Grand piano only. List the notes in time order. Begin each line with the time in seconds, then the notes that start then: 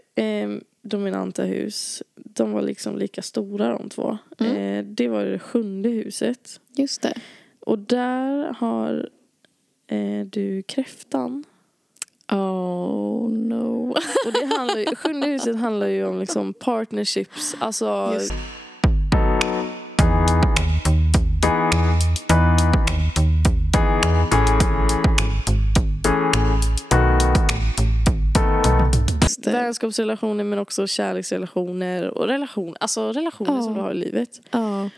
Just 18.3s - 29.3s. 19.12 F#3 B3 D#4 A4
19.99 E3 B3 D#4 G#4
21.43 E3 B3 D#4 G#4
22.29 E3 B3 D#4 B4
23.74 E3 B3 D#4 G#4
24.31 E3 A3 C#4 G#4
26.04 E3 A3 C#4 G#4
26.91 D#3 A3 B3 F#4
28.35 D#3 A3 B3 A4
29.22 E3 B3 D#4 G#4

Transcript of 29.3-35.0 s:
vänskapsrelationer men också kärleksrelationer och relation, alltså relationer Ja. som du har i livet. Ja.